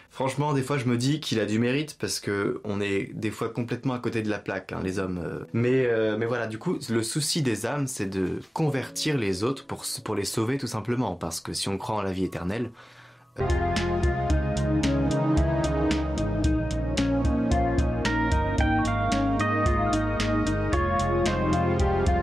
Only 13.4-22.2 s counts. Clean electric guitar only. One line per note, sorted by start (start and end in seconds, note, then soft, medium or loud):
13.49 14.01 F4 medium
14.03 14.30 F4 medium
14.30 14.83 D#4 medium
14.83 15.10 C#4 medium
15.10 15.37 D#4 medium
15.37 15.64 E4 medium
15.63 16.16 D#4 medium
16.18 16.43 D#4 medium
16.45 16.98 D#4 medium
16.98 17.24 C#4 medium
17.25 17.51 D#4 medium
17.51 17.78 F4 medium
17.78 18.30 D#4 medium
18.32 18.57 D#4 medium
18.59 19.12 D#4 medium
19.12 19.39 C#4 medium
19.39 19.66 D#4 medium
19.66 19.93 F4 medium
19.93 20.45 D#4 medium
20.46 20.73 D#4 medium
20.73 21.26 F4 medium
21.26 21.53 D#4 medium
21.53 21.79 F4 medium
21.80 22.07 G4 medium
22.08 22.22 F4 medium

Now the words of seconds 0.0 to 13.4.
Franchement, des fois, je me dis qu'il a du mérite parce que on est des fois complètement à côté de la plaque, hein, les hommes. euh. Mais euh, mais voilà, du coup, le souci des âmes, c'est de convertir les autres pour pour les sauver tout simplement, parce que si on croit en la vie éternelle,